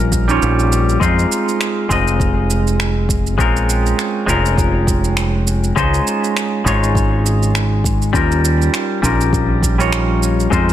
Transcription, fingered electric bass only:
Already playing: A#1
0.42 A#1
1.01 F2
1.90 F1
3.39 A#1
4.28 F1
5.77 C#2
6.65 G#1
8.14 D#2
9.03 A#1
10.52 F2

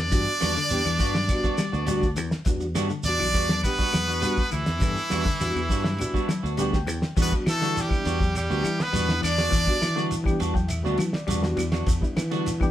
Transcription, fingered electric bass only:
0.00 E2
0.12 G2
0.42 E2
0.71 E2
0.86 E2
1.00 G2
1.73 D2
2.17 E2
2.46 E2
2.75 G2
3.05 E2
3.21 B1
3.35 E2
3.94 E2
4.53 D2
4.68 E2
4.81 G2
5.12 E2
5.41 E2
5.56 E2
5.69 G2
6.43 D2
6.88 E2
7.17 E2
7.47 E3
8.06 E2
8.50 D2
8.64 E3
8.93 E2
9.24 E2
9.52 E2
9.82 E3
10.41 E2
10.84 D2
10.99 E3
11.28 E2
11.57 E2
11.87 E2
12.17 E3

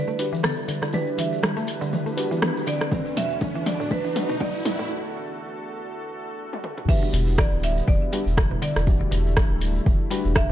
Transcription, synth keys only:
Already playing: D4 F#4 G4 B4
0.19 D4 F#4 G4 B4
0.93 D4 F#4 G4 D5
2.17 D4 F#4 G4 B4
2.92 D4 F#4 A4 B4
4.16 D4 F#4 A4 B4
6.88 D4 F#4 G4 B4
8.13 D4 F#4 G4 B4
8.87 D4 F#4 G4 D5
10.11 D4 F#4 G4 B4

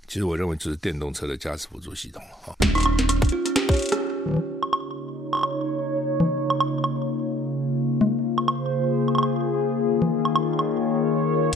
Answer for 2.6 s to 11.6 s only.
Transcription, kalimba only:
2.75 D#4
2.85 C#4
3.09 C#4
3.32 F4
3.45 C#4
3.56 G4
3.69 C#5
3.92 C#4

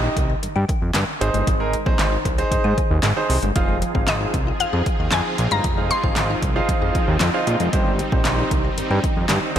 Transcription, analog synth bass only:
0.17 C2
0.43 G2
0.56 G2
0.82 F2
0.95 G2
1.21 G#1
1.34 G1
1.47 G#1
1.86 A#1
1.99 G#1
2.25 C2
2.52 G#2
2.65 G#2
2.91 D#2
3.04 G#2
3.30 C2
3.43 G1
3.56 F1
3.95 G#1
4.08 G#1
4.34 C2
4.60 F2
4.73 F2
4.99 D#2
5.12 F2
5.38 A#1
5.52 G1
5.64 F1
6.04 G#1
6.17 G#1
6.42 C2
6.69 F2
6.82 F2
7.08 D#2
7.21 F2
7.47 A#1
7.60 F1
7.73 G1
8.12 A#1
8.25 A#1
8.51 C2
8.78 G2
8.91 G2
9.17 F2
9.30 G2

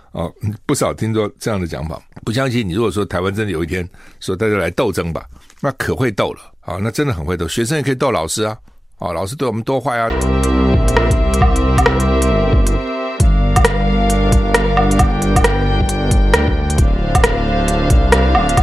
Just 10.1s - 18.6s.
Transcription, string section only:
Already playing: C4 G4 A#4 E5
13.20 G3 D4 A#4 F5
15.00 G5
16.78 D3 D4 C5 F5
18.59 D5

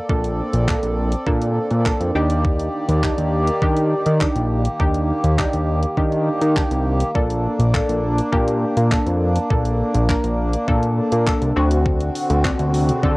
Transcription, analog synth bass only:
0.09 A#1
0.53 A#1
0.83 A#1
1.27 A#2
1.71 A#2
2.00 F2
2.15 D#2
2.89 D#2
3.18 D#2
3.62 D#3
4.06 D#3
4.36 A#1
4.80 D#2
5.24 D#2
5.54 D#2
5.97 D#3
6.42 D#3
6.71 C2
7.15 A#1
7.59 A#1
7.89 A#1
8.33 A#2
8.77 A#2
9.07 F2
9.51 A#1
9.95 A#1
10.24 A#1
10.68 A#2
11.12 A#2
11.42 C2
11.56 D2
12.30 D2
12.59 D2
13.03 D3

